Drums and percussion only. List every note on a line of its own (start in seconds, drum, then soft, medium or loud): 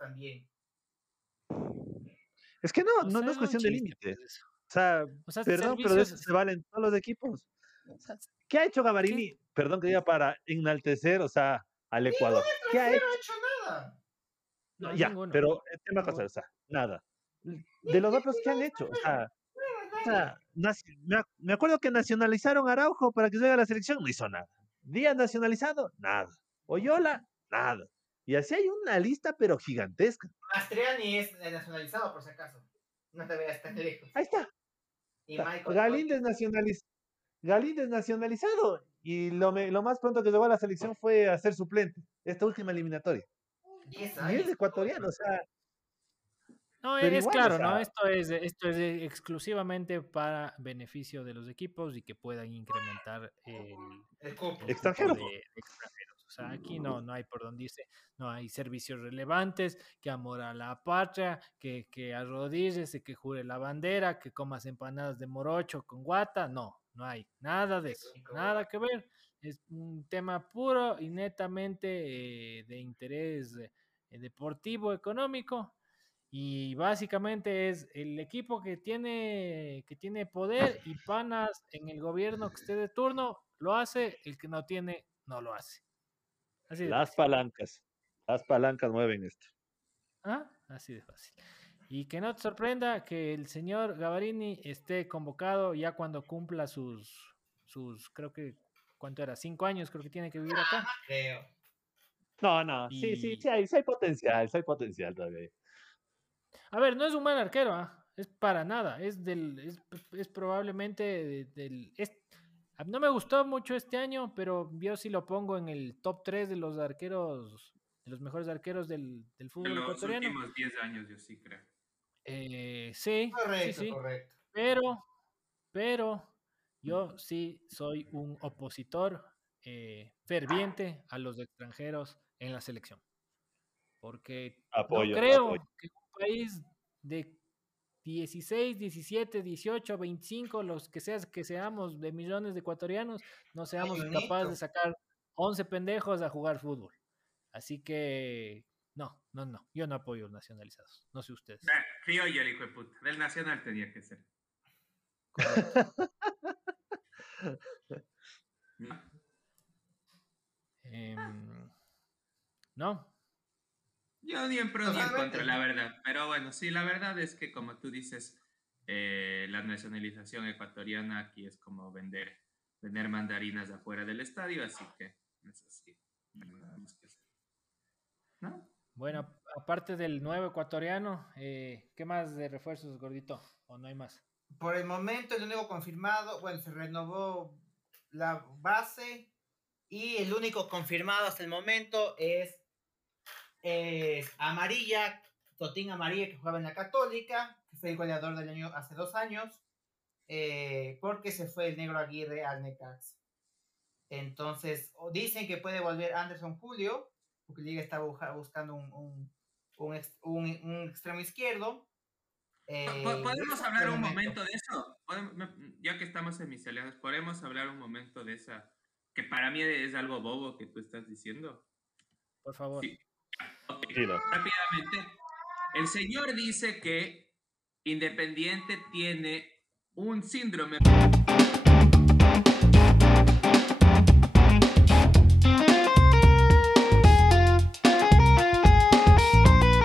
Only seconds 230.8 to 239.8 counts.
230.85 kick loud
230.85 closed hi-hat medium
231.01 closed hi-hat soft
231.13 closed hi-hat medium
231.29 closed hi-hat medium
231.39 snare loud
231.39 closed hi-hat loud
231.54 closed hi-hat medium
231.67 kick loud
231.67 closed hi-hat medium
231.81 closed hi-hat soft
231.93 kick loud
231.93 closed hi-hat medium
232.08 closed hi-hat soft
232.20 kick medium
232.20 closed hi-hat medium
232.35 closed hi-hat medium
232.46 snare loud
232.46 closed hi-hat medium
232.61 closed hi-hat soft
232.73 kick medium
232.73 open hi-hat medium
232.88 closed hi-hat soft
233.00 closed hi-hat loud
233.16 closed hi-hat medium
233.27 snare soft
233.27 closed hi-hat medium
233.43 closed hi-hat medium
233.54 snare loud
233.54 closed hi-hat loud
233.68 closed hi-hat medium
233.81 kick loud
233.81 closed hi-hat medium
233.95 closed hi-hat medium
234.07 kick loud
234.07 closed hi-hat medium
234.23 closed hi-hat soft
234.35 kick medium
234.35 closed hi-hat medium
234.50 closed hi-hat soft
234.62 snare loud
234.62 closed hi-hat medium
234.76 kick loud
234.76 closed hi-hat soft
234.87 open hi-hat medium
235.02 closed hi-hat soft
235.14 kick loud
235.14 closed hi-hat loud
235.30 closed hi-hat medium
235.42 closed hi-hat medium
235.58 closed hi-hat medium
235.68 snare loud
235.68 closed hi-hat loud
235.84 closed hi-hat medium
235.96 kick medium
235.96 closed hi-hat medium
236.12 closed hi-hat soft
236.22 kick loud
236.22 closed hi-hat medium
236.39 closed hi-hat soft
236.50 kick medium
236.50 closed hi-hat medium
236.64 closed hi-hat medium
236.76 snare loud
236.76 closed hi-hat medium
236.92 closed hi-hat soft
237.04 kick loud
237.04 open hi-hat medium
237.19 closed hi-hat soft
237.31 closed hi-hat loud
237.47 closed hi-hat medium
237.59 closed hi-hat medium
237.74 closed hi-hat medium
237.85 snare loud
237.85 closed hi-hat loud
237.99 closed hi-hat medium
238.12 kick medium
238.12 closed hi-hat medium
238.26 closed hi-hat medium
238.38 closed hi-hat medium
238.54 closed hi-hat soft
238.65 kick medium
238.65 closed hi-hat medium
238.80 closed hi-hat medium
238.92 snare loud
238.92 closed hi-hat medium
239.07 kick medium
239.07 closed hi-hat soft
239.18 open hi-hat medium
239.34 closed hi-hat soft
239.46 kick loud
239.46 closed hi-hat loud
239.61 closed hi-hat medium
239.73 closed hi-hat medium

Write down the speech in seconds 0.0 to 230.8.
también. Es que no, no, es cuestión de límite. O sea, perdón, pero de eso se valen todos los equipos. ¿Qué ha hecho Gavarini? Perdón que diga para enaltecer, o sea, al Ecuador. ¿Qué ha hecho? No ha hecho nada. No, ya, pero el tema cosa, o sea, nada. De los otros que han hecho, o sea, o sea me acuerdo que nacionalizaron a Araujo para que se a la selección, no hizo nada. Díaz nacionalizado, nada. Oyola, nada. Y así hay una lista, pero gigantesca. Mastriani es nacionalizado, por si acaso. No te veas tan lejos. Ahí está. Y Michael Galíndez nacionalizado. Galíndez nacionalizado. Y lo, lo más pronto que llegó a la selección fue a ser suplente, esta última eliminatoria. Y es ecuatoriano, o sea, no, es claro, ¿no? Esto es, esto es exclusivamente para beneficio de los equipos y que puedan incrementar el, extranjero. De, extranjeros. O sea, aquí no, no hay por donde dice, no hay servicios relevantes, que amor a la patria, que, que arrodíllese, que jure la bandera, que comas empanadas de morocho con guata. No, no hay nada de eso, nada que ver. Es un tema puro y netamente eh, de interés eh, deportivo, económico y básicamente es el equipo que tiene, que tiene poder y panas en el gobierno que esté de turno, lo hace, el que no tiene, no lo hace. Las palancas, las palancas mueven esto. Ah, así de fácil. Y que no te sorprenda que el señor Gavarini esté convocado ya cuando cumpla sus, sus creo que, ¿cuánto era? Cinco años creo que tiene que vivir acá. Creo. No, no, sí, sí, sí hay, sí hay potencial, sí hay potencial todavía. A ver, no es un mal arquero, ¿ah? es para nada. Es del, es, probablemente del. No me gustó mucho este año, pero yo sí lo pongo en el top 3 de los arqueros, de los mejores arqueros del, del fútbol en los últimos 10 años, yo sí creo. Eh, sí, correcto, sí, correcto. Pero, pero yo sí soy un opositor eh, ferviente a los extranjeros en la selección. Porque no creo que país de 16, 17, 18, 25, los que seas que seamos de millones de ecuatorianos, no seamos capaces de sacar 11 pendejos a jugar fútbol. Así que no, no, no, yo no apoyo los nacionalizados, no sé ustedes. Fío y el hijo de puta, del nacional tenía que ser. Em, no, yo ni en pro ni en contra, la verdad. Pero bueno, sí, la verdad es que como tú dices, eh, la nacionalización ecuatoriana aquí es como vender, vender mandarinas afuera del estadio, así que es así. ¿No? Bueno, aparte del nuevo ecuatoriano, eh, ¿qué más de refuerzos, gordito? ¿O no hay más? Por el momento, el único confirmado, bueno, se renovó la base y el único confirmado hasta el momento es es Amarilla, Totín Amarilla, que jugaba en la Católica, que fue el goleador del año hace dos años, eh, porque se fue el negro Aguirre al Necax. Entonces, dicen que puede volver Anderson Julio, porque Liga estaba buscando un, un, un, extremo izquierdo. Eh, ¿Podemos hablar un momento de eso? Ya que estamos en mis aliados, ¿podemos hablar un momento de esa? Que para mí es algo bobo que tú estás diciendo. Por favor. Sí. Rápidamente. El señor dice que Independiente tiene un síndrome,